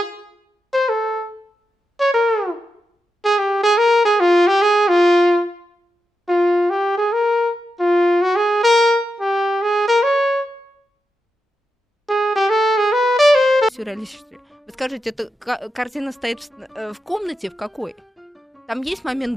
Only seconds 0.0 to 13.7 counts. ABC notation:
X:1
M:3/4
L:1/8
Q:"Swing" 1/4=144
K:Fm
V:1 name="Trumpet"
z3 c =A2 | z3 d B2 | z3 A G A | B A F G A F- |
F2 z4 | [K:Ab] F2 G A B2 | z F2 _G A B- | B z G2 A B |
d2 z4 | z4 A G | =A _A _c =d =c =A |]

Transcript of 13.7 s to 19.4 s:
сюрреалистический. Вы скажите, эта ка- картина стоит в, э, в комнате в какой? Там есть момент